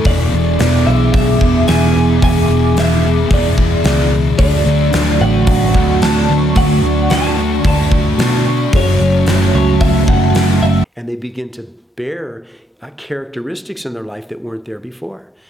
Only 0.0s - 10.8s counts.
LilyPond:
<<
  \new Staff \with { instrumentName = "Analog synth pad" } { \time 4/4 \key e \mixolydian \tempo 4 = 111 <gis' e'' d'''>1~ | <gis' e'' d'''>1 | <fis' d'' cis'''>1~ | <fis' d'' cis'''>1 |
<fis' e'' a''>1 | }
  \new Staff \with { instrumentName = "Clean electric guitar" } { \time 4/4 \key e \mixolydian d''4. e''8 e''4 gis''4 | gis''4 e''4 d''4. r8 | d''4. fis''8 fis''4 a''4 | fis''4 a''4 a''4. r8 |
cis''4. cis''8 e''8 fis''4 e''8 | }
  \new Staff \with { instrumentName = "Overdriven electric guitar" } { \time 4/4 \key e \mixolydian <e b d' gis'>1~ | <e b d' gis'>1 | <d fis a d' fis'>1~ | <d fis a d' fis'>1 |
<fis a cis' fis'>1 | }
  \new Staff \with { instrumentName = "Distorted electric guitar" } { \clef bass \time 4/4 \key e \mixolydian <e, b, e>8 <b, e>8 <e, b, e>8 <b, e>8 <e, b, e>8 <b, e>8 <e, b, e>8 <b, e>8 | <e, b, e>8 <b, e>8 <e, b, e>8 <b, e>8 <e, b, e>8 <b, e>8 <e, b, e>8 <b, e>8 | <d a d'>8 <a d'>8 <d a d'>8 <a d'>8 <d a d'>8 <a d'>8 <d a d'>8 <a d'>8 | <d a d'>8 <a d'>8 <d a d'>8 <a d'>8 <d a d'>8 <a d'>8 <d a d'>8 <a d'>8 |
<fis, cis fis>8 <cis fis>8 <fis, cis fis>8 <cis fis>8 <fis, cis fis>8 <cis fis>8 <fis, cis fis>8 <cis fis>8 | }
  \new Staff \with { instrumentName = "Picked electric bass" } { \clef bass \time 4/4 \key e \mixolydian e,,8 e,,8 e,,8 b,,8 b,,8 e,,8 e,,8 e,,8 | e,,8 e,,8 e,,4 e,,4 cis,4 | d,8 d,8 d,8 a,,8 a,,8 d,8 d,8 d,8 | d,8 d,8 d,4 d,4 b,4 |
fis,,8 fis,,8 fis,,8 cis,8 cis,8 fis,,8 fis,,8 fis,,8 | }
  \new DrumStaff \with { instrumentName = "Drums" } \drummode { \time 4/4 <hho bd>4 <hho sn>4 <hho bd>8 bd8 <hho sn>4 | <hho bd>4 <hho sn>4 <hho bd>8 bd8 <hho sn>4 | <hho bd>4 <hho sn>4 <hho bd>8 bd8 <hho sn>4 | <hho bd>4 <hho sn>4 <hho bd>8 bd8 <hho sn>4 |
<hho bd>4 <hho sn>4 <hho bd>8 bd8 <hho sn>4 | }
>>